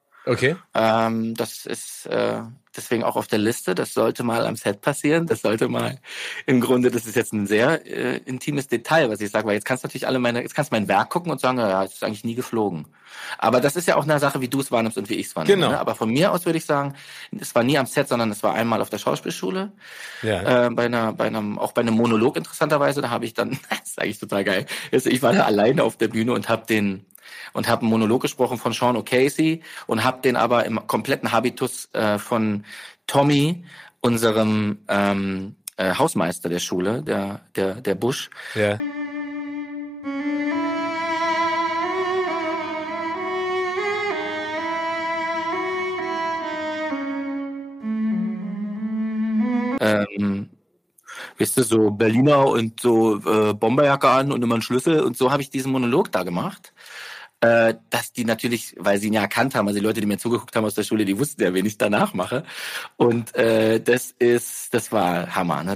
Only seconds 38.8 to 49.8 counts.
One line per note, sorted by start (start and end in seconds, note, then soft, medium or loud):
38.80 39.56 D4 loud
40.04 40.19 C#4 medium
40.20 40.50 D4 medium
40.51 41.86 E4 loud
41.85 42.29 F#4 loud
42.27 42.58 E4 loud
42.59 42.89 D#4 medium
42.87 43.19 E4 medium
43.18 43.78 F#4 loud
43.79 44.11 G#4 medium
44.11 44.58 D#4 medium
44.57 45.53 E4 loud
45.52 46.00 F#4 medium
45.98 46.45 E4 medium
46.44 46.89 D#4 medium
46.90 47.36 C#4 medium
47.81 48.11 A3 medium
48.11 48.43 F#3 medium
48.42 48.75 G#3 medium
48.76 49.40 A3 medium
49.40 49.72 B3 medium
49.71 49.78 C#4 medium